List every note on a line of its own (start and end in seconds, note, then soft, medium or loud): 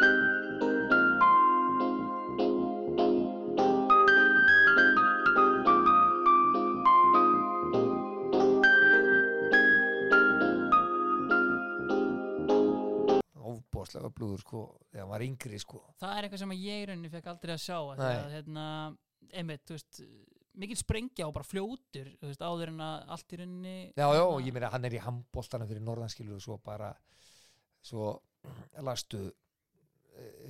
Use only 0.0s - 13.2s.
0.00 0.60 G#3 medium
0.00 0.61 C4 medium
0.00 0.02 D#4 medium
0.00 0.50 D#4 medium
0.00 0.02 G4 loud
0.00 0.50 G4 medium
0.00 0.93 G6 loud
0.20 0.28 C2 medium
0.50 0.58 G#1 medium
0.60 0.68 C2 soft
0.60 0.89 G#3 medium
0.60 0.89 C4 medium
0.60 0.89 D#4 medium
0.60 0.90 A#4 medium
0.80 0.87 C2 loud
0.90 1.34 A#1 loud
0.90 1.64 G#3 medium
0.90 1.64 C4 medium
0.90 1.64 D#4 medium
0.90 1.65 F4 medium
0.90 1.21 F6 medium
1.21 2.94 C6 medium
1.68 1.76 G#1 medium
1.79 2.28 G#3 medium
1.79 2.28 C4 medium
1.79 2.29 D#4 medium
1.79 2.29 F4 medium
1.98 2.06 A#1 loud
2.28 2.36 C2 medium
2.38 2.87 G#3 medium
2.38 2.88 C4 medium
2.38 2.88 D#4 medium
2.38 2.88 F4 loud
2.57 2.65 A#1 medium
2.87 2.95 D#2 medium
2.98 3.06 A#1 soft
2.98 3.47 G#3 loud
2.98 3.47 C4 medium
2.98 3.47 D#4 medium
2.98 3.47 F4 loud
3.17 3.25 A#1 loud
3.47 3.54 E1 medium
3.57 3.79 F1 loud
3.57 4.06 G#3 loud
3.57 4.07 C4 medium
3.57 4.07 D#4 loud
3.57 4.07 G4 loud
3.90 3.98 D#6 medium
4.06 4.14 G#1 medium
4.06 4.45 G6 loud
4.16 4.65 G#3 medium
4.16 4.66 C4 medium
4.16 4.66 D#4 medium
4.16 4.66 G4 medium
4.36 4.44 A#1 loud
4.48 4.66 G#6 loud
4.66 4.74 G#1 loud
4.66 4.77 F6 medium
4.76 5.25 G#3 medium
4.76 5.25 C4 medium
4.76 5.25 D#4 medium
4.76 5.26 F4 medium
4.76 4.96 G6 loud
4.95 5.03 C2 loud
4.95 5.26 D#6 medium
5.25 5.33 G#1 medium
5.25 5.36 F6 loud
5.35 5.43 C2 medium
5.35 5.64 G#3 medium
5.35 5.64 C4 medium
5.35 5.64 D#4 medium
5.35 5.66 G4 medium
5.35 5.50 D#6 medium
5.55 5.63 C2 medium
5.65 6.09 A#1 loud
5.65 6.39 G#3 medium
5.65 6.39 C4 medium
5.65 6.40 D#4 medium
5.65 6.40 F4 medium
5.65 5.85 D6 medium
5.86 6.27 D#6 medium
6.26 6.86 D6 medium
6.44 6.52 G#1 medium
6.54 7.03 G#3 medium
6.54 7.03 C4 medium
6.54 7.03 D#4 medium
6.54 7.04 F4 medium
6.74 6.81 A#1 loud
6.85 7.12 C6 medium
7.03 7.11 C2 medium
7.13 7.62 G#3 medium
7.13 7.63 C4 medium
7.13 7.63 D#4 medium
7.13 7.63 F4 medium
7.13 7.99 D#6 medium
7.33 7.41 A#1 loud
7.62 7.70 D#2 medium
7.73 7.87 A#2 loud
7.73 8.22 G#3 medium
7.73 8.22 C4 medium
7.73 8.23 D#4 medium
7.73 8.23 G4 medium
7.92 8.00 A#1 loud
8.22 8.30 E1 medium
8.33 8.54 F1 loud
8.33 8.82 G#3 medium
8.33 8.82 C4 loud
8.33 8.82 D#4 loud
8.33 8.41 F#4 medium
8.40 8.85 G4 loud
8.63 9.18 G6 loud
8.81 8.89 G#1 medium
8.92 9.41 G#3 medium
8.92 9.41 C4 medium
8.92 9.41 D#4 medium
8.92 9.42 A#4 medium
9.11 9.19 A#1 loud
9.41 9.49 G#1 medium
9.51 10.00 G#3 medium
9.51 10.00 C4 medium
9.51 10.01 D#4 medium
9.51 10.01 G4 medium
9.51 10.13 G#6 loud
9.71 9.78 C2 medium
10.00 10.08 G#1 medium
10.10 10.19 C2 soft
10.10 10.39 G#3 medium
10.10 10.39 C4 medium
10.10 10.40 D#4 medium
10.10 10.41 G4 medium
10.10 10.73 F6 loud
10.30 10.38 C2 loud
10.40 10.84 A#1 loud
10.40 11.15 G#3 medium
10.40 11.15 C4 medium
10.40 11.15 D#4 medium
10.40 11.15 F4 medium
10.72 11.32 D#6 medium
11.19 11.27 G#1 loud
11.29 11.78 G#3 medium
11.29 11.79 C4 medium
11.29 11.79 D#4 medium
11.29 11.79 F4 medium
11.29 12.45 F6 medium
11.49 11.57 A#1 loud
11.79 11.86 C2 medium
11.89 12.38 G#3 medium
11.89 12.38 C4 medium
11.89 12.38 D#4 medium
11.89 12.39 G4 medium
12.08 12.16 A#1 medium
12.38 12.46 D#2 medium
12.48 12.56 A#1 medium
12.48 12.97 G#3 medium
12.48 12.98 C4 medium
12.48 12.98 D#4 medium
12.48 12.98 G#4 loud
12.67 12.75 A#1 loud
12.97 13.05 E1 medium
13.08 13.21 F1 loud
13.08 13.21 G#3 loud
13.08 13.21 C4 medium
13.08 13.21 D#4 medium
13.08 13.21 G4 loud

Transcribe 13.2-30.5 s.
óbúðslega blúður sko þegar hann var yngri sko. Það er eitthvað sem ég í rauninni fekk aldrei að sjá að, hérna, einmitt, þú veist mikil sprengja og bara fljótur veist, áður en að allt í rauninni já já ég meina hann er í handbóltana fyrir norðanskilur og svo bara svo lastu eh,